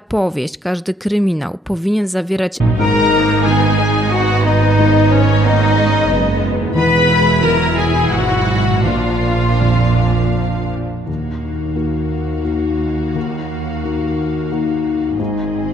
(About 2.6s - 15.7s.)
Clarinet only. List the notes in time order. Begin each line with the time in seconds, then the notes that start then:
2.79 A#4
3.46 G#4
4.11 F#4
4.45 D#4
5.12 C#4
5.44 D#4
6.78 B4
7.45 A#4
7.78 G#4
8.14 F#4
8.87 F4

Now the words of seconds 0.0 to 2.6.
powieść, każdy kryminał powinien zawierać